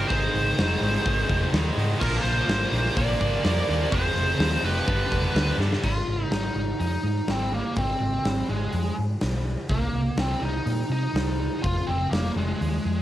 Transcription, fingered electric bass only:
0, 0, Header, 1, 2, 480
1, 0, Start_track
1, 0, Tempo, 477707
1, 101, Time_signature, 4, 2, 24, 8
1, 5862, Tempo, 483481
1, 12992, End_track
2, 0, Start_track
2, 0, Title_t, "Fingered electric bass"
2, 0, Program_c, 0, 33
2, 98, Note_on_c, 0, 32, 104
2, 261, Note_off_c, 0, 32, 0
2, 344, Note_on_c, 0, 32, 89
2, 504, Note_off_c, 0, 32, 0
2, 587, Note_on_c, 0, 29, 91
2, 746, Note_off_c, 0, 29, 0
2, 814, Note_on_c, 0, 32, 88
2, 977, Note_off_c, 0, 32, 0
2, 1058, Note_on_c, 0, 32, 95
2, 1219, Note_off_c, 0, 32, 0
2, 1300, Note_on_c, 0, 29, 87
2, 1461, Note_off_c, 0, 29, 0
2, 1535, Note_on_c, 0, 39, 107
2, 1697, Note_off_c, 0, 39, 0
2, 1776, Note_on_c, 0, 44, 97
2, 1938, Note_off_c, 0, 44, 0
2, 2021, Note_on_c, 0, 34, 101
2, 2181, Note_off_c, 0, 34, 0
2, 2252, Note_on_c, 0, 34, 94
2, 2415, Note_off_c, 0, 34, 0
2, 2481, Note_on_c, 0, 32, 98
2, 2647, Note_off_c, 0, 32, 0
2, 2733, Note_on_c, 0, 34, 85
2, 2896, Note_off_c, 0, 34, 0
2, 2981, Note_on_c, 0, 34, 95
2, 3141, Note_off_c, 0, 34, 0
2, 3218, Note_on_c, 0, 32, 87
2, 3379, Note_off_c, 0, 32, 0
2, 3462, Note_on_c, 0, 41, 101
2, 3622, Note_off_c, 0, 41, 0
2, 3707, Note_on_c, 0, 39, 97
2, 3865, Note_off_c, 0, 39, 0
2, 3941, Note_on_c, 0, 29, 99
2, 4101, Note_off_c, 0, 29, 0
2, 4174, Note_on_c, 0, 29, 90
2, 4336, Note_off_c, 0, 29, 0
2, 4410, Note_on_c, 0, 39, 103
2, 4574, Note_off_c, 0, 39, 0
2, 4646, Note_on_c, 0, 29, 83
2, 4812, Note_off_c, 0, 29, 0
2, 4895, Note_on_c, 0, 31, 101
2, 5058, Note_off_c, 0, 31, 0
2, 5139, Note_on_c, 0, 29, 87
2, 5301, Note_off_c, 0, 29, 0
2, 5372, Note_on_c, 0, 38, 98
2, 5537, Note_off_c, 0, 38, 0
2, 5605, Note_on_c, 0, 43, 99
2, 5773, Note_off_c, 0, 43, 0
2, 5864, Note_on_c, 0, 32, 91
2, 6025, Note_off_c, 0, 32, 0
2, 6108, Note_on_c, 0, 32, 77
2, 6267, Note_off_c, 0, 32, 0
2, 6334, Note_on_c, 0, 32, 87
2, 6498, Note_off_c, 0, 32, 0
2, 6578, Note_on_c, 0, 32, 79
2, 6740, Note_off_c, 0, 32, 0
2, 6818, Note_on_c, 0, 41, 86
2, 6980, Note_off_c, 0, 41, 0
2, 7053, Note_on_c, 0, 44, 80
2, 7216, Note_off_c, 0, 44, 0
2, 7292, Note_on_c, 0, 32, 89
2, 7618, Note_off_c, 0, 32, 0
2, 7774, Note_on_c, 0, 32, 90
2, 7937, Note_off_c, 0, 32, 0
2, 8014, Note_on_c, 0, 32, 84
2, 8177, Note_off_c, 0, 32, 0
2, 8261, Note_on_c, 0, 32, 91
2, 8421, Note_off_c, 0, 32, 0
2, 8502, Note_on_c, 0, 32, 78
2, 8662, Note_off_c, 0, 32, 0
2, 8739, Note_on_c, 0, 41, 94
2, 8900, Note_off_c, 0, 41, 0
2, 8988, Note_on_c, 0, 44, 81
2, 9146, Note_off_c, 0, 44, 0
2, 9224, Note_on_c, 0, 35, 100
2, 9546, Note_off_c, 0, 35, 0
2, 9700, Note_on_c, 0, 36, 97
2, 9861, Note_off_c, 0, 36, 0
2, 9930, Note_on_c, 0, 36, 87
2, 10095, Note_off_c, 0, 36, 0
2, 10167, Note_on_c, 0, 36, 98
2, 10333, Note_off_c, 0, 36, 0
2, 10408, Note_on_c, 0, 36, 77
2, 10574, Note_off_c, 0, 36, 0
2, 10654, Note_on_c, 0, 46, 86
2, 10818, Note_off_c, 0, 46, 0
2, 10886, Note_on_c, 0, 48, 81
2, 11053, Note_off_c, 0, 48, 0
2, 11125, Note_on_c, 0, 36, 93
2, 11455, Note_off_c, 0, 36, 0
2, 11624, Note_on_c, 0, 29, 95
2, 11785, Note_off_c, 0, 29, 0
2, 11867, Note_on_c, 0, 29, 83
2, 12028, Note_off_c, 0, 29, 0
2, 12101, Note_on_c, 0, 29, 84
2, 12264, Note_off_c, 0, 29, 0
2, 12338, Note_on_c, 0, 29, 87
2, 12502, Note_off_c, 0, 29, 0
2, 12590, Note_on_c, 0, 39, 86
2, 12750, Note_off_c, 0, 39, 0
2, 12828, Note_on_c, 0, 41, 81
2, 12990, Note_off_c, 0, 41, 0
2, 12992, End_track
0, 0, End_of_file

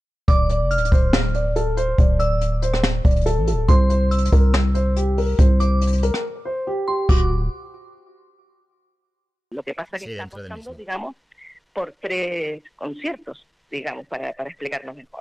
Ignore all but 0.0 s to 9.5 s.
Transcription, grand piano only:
0, 0, Header, 1, 2, 480
1, 0, Start_track
1, 0, Key_signature, -1, "minor"
1, 0, Tempo, 425532
1, 318, Time_signature, 4, 2, 24, 8
1, 10734, End_track
2, 0, Start_track
2, 0, Title_t, "Grand piano"
2, 0, Program_c, 0, 0
2, 315, Note_on_c, 0, 74, 86
2, 540, Note_off_c, 0, 74, 0
2, 562, Note_on_c, 0, 74, 86
2, 1011, Note_off_c, 0, 74, 0
2, 1038, Note_on_c, 0, 72, 86
2, 1262, Note_off_c, 0, 72, 0
2, 1519, Note_on_c, 0, 74, 75
2, 1742, Note_off_c, 0, 74, 0
2, 1759, Note_on_c, 0, 69, 86
2, 1983, Note_off_c, 0, 69, 0
2, 1998, Note_on_c, 0, 72, 84
2, 2222, Note_off_c, 0, 72, 0
2, 2238, Note_on_c, 0, 74, 76
2, 2455, Note_off_c, 0, 74, 0
2, 2472, Note_on_c, 0, 74, 84
2, 2926, Note_off_c, 0, 74, 0
2, 2959, Note_on_c, 0, 72, 75
2, 3183, Note_off_c, 0, 72, 0
2, 3434, Note_on_c, 0, 74, 70
2, 3660, Note_off_c, 0, 74, 0
2, 3676, Note_on_c, 0, 69, 92
2, 3901, Note_off_c, 0, 69, 0
2, 3923, Note_on_c, 0, 69, 78
2, 4145, Note_off_c, 0, 69, 0
2, 4158, Note_on_c, 0, 72, 85
2, 4378, Note_off_c, 0, 72, 0
2, 4395, Note_on_c, 0, 72, 78
2, 4847, Note_off_c, 0, 72, 0
2, 4879, Note_on_c, 0, 70, 85
2, 5102, Note_off_c, 0, 70, 0
2, 5353, Note_on_c, 0, 72, 83
2, 5579, Note_off_c, 0, 72, 0
2, 5602, Note_on_c, 0, 67, 76
2, 5824, Note_off_c, 0, 67, 0
2, 5844, Note_on_c, 0, 70, 78
2, 6065, Note_off_c, 0, 70, 0
2, 6080, Note_on_c, 0, 72, 78
2, 6303, Note_off_c, 0, 72, 0
2, 6320, Note_on_c, 0, 72, 74
2, 6770, Note_off_c, 0, 72, 0
2, 6803, Note_on_c, 0, 70, 85
2, 7025, Note_off_c, 0, 70, 0
2, 7280, Note_on_c, 0, 72, 74
2, 7503, Note_off_c, 0, 72, 0
2, 7525, Note_on_c, 0, 67, 86
2, 7744, Note_off_c, 0, 67, 0
2, 7761, Note_on_c, 0, 67, 73
2, 7984, Note_off_c, 0, 67, 0
2, 7997, Note_on_c, 0, 66, 87
2, 8221, Note_off_c, 0, 66, 0
2, 10734, End_track
0, 0, End_of_file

